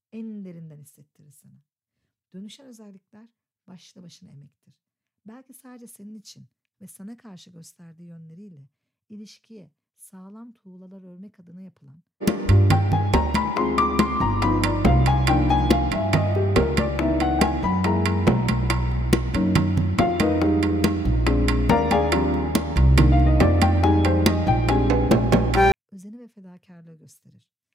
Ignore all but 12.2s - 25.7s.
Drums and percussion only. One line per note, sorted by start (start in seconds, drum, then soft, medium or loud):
12.27 high bongo medium
12.27 high conga medium
12.27 high timbale medium
12.27 low timbale medium
12.49 high conga soft
12.49 high timbale medium
12.70 high bongo medium
12.70 high conga soft
12.70 low conga medium
12.70 high timbale medium
12.92 high conga soft
12.92 low conga medium
13.13 high bongo medium
13.13 low bongo medium
13.13 high conga soft
13.13 high timbale medium
13.13 low timbale medium
13.34 high conga medium
13.34 high timbale medium
13.56 high bongo medium
13.56 high conga soft
13.78 high bongo soft
13.78 high conga soft
13.78 high timbale medium
13.99 high bongo medium
13.99 high conga medium
13.99 high timbale medium
13.99 low timbale medium
14.21 high conga soft
14.42 high bongo medium
14.42 high conga soft
14.42 high timbale medium
14.64 high bongo soft
14.64 high conga soft
14.64 high timbale loud
14.85 high bongo medium
14.85 low bongo medium
14.85 high conga medium
14.85 low timbale medium
15.06 high bongo soft
15.06 high timbale medium
15.27 high bongo medium
15.27 high conga soft
15.27 high timbale loud
15.50 high conga soft
15.70 high bongo medium
15.70 high conga medium
15.70 high timbale medium
15.70 low timbale medium
15.92 high conga soft
15.92 high timbale medium
16.13 high bongo medium
16.13 high conga soft
16.13 low conga medium
16.13 high timbale medium
16.35 high conga soft
16.56 high bongo medium
16.56 low bongo medium
16.56 high conga soft
16.56 high timbale medium
16.56 low timbale medium
16.77 high conga medium
16.77 high timbale loud
16.99 high bongo medium
16.99 high conga soft
17.20 high bongo soft
17.20 high conga soft
17.20 high timbale medium
17.41 high bongo medium
17.41 high conga medium
17.41 high timbale medium
17.41 low timbale medium
17.63 high conga soft
17.84 high bongo medium
17.84 high conga soft
17.84 high timbale medium
18.06 high bongo soft
18.06 high conga soft
18.06 high timbale medium
18.27 high bongo medium
18.27 low bongo medium
18.27 high conga medium
18.27 low timbale medium
18.49 high bongo soft
18.49 high conga medium
18.49 high timbale medium
18.70 high bongo medium
18.70 high conga soft
18.70 high timbale medium
18.92 high conga soft
19.13 high bongo medium
19.13 high conga loud
19.13 high timbale medium
19.13 low timbale medium
19.35 high conga soft
19.35 high timbale medium
19.55 high bongo medium
19.55 high conga soft
19.55 low conga medium
19.55 high timbale medium
19.77 high conga soft
19.77 low conga medium
19.99 high bongo medium
19.99 low bongo medium
19.99 high conga soft
19.99 high timbale medium
19.99 low timbale medium
20.20 high conga medium
20.20 high timbale medium
20.42 high bongo medium
20.42 high conga soft
20.63 high bongo soft
20.63 high conga soft
20.63 high timbale medium
20.84 high bongo medium
20.84 high conga medium
20.84 high timbale medium
20.84 low timbale medium
21.05 high conga soft
21.27 high bongo medium
21.27 high conga soft
21.27 high timbale medium
21.48 high bongo soft
21.48 high conga soft
21.48 high timbale medium
21.69 high bongo medium
21.69 low bongo medium
21.69 high conga medium
21.69 low timbale medium
21.91 high bongo soft
21.91 high conga medium
21.91 high timbale medium
22.12 high bongo medium
22.12 high conga soft
22.12 high timbale medium
22.34 high conga soft
22.55 high bongo medium
22.55 high conga loud
22.55 high timbale medium
22.55 low timbale medium
22.77 high conga soft
22.77 high timbale medium
22.98 high bongo medium
22.98 high conga soft
22.98 low conga medium
22.98 high timbale medium
23.20 high conga soft
23.40 high bongo medium
23.40 low bongo medium
23.40 high conga soft
23.40 high timbale medium
23.40 low timbale medium
23.62 high conga medium
23.62 high timbale medium
23.84 high bongo medium
23.84 high conga soft
24.05 high bongo soft
24.05 high conga soft
24.05 high timbale medium
24.26 high bongo medium
24.26 high conga loud
24.26 high timbale medium
24.26 low timbale medium
24.47 high conga soft
24.69 high bongo medium
24.69 high conga soft
24.69 high timbale medium
24.90 high bongo soft
24.90 high conga soft
24.90 high timbale medium
25.11 high bongo medium
25.11 high conga medium
25.11 low timbale loud
25.32 low bongo loud
25.32 high conga medium
25.32 low timbale loud
25.54 high bongo medium
25.54 high conga soft
25.54 high timbale medium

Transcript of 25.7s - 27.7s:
özeni ve fedakarlığı gösterir.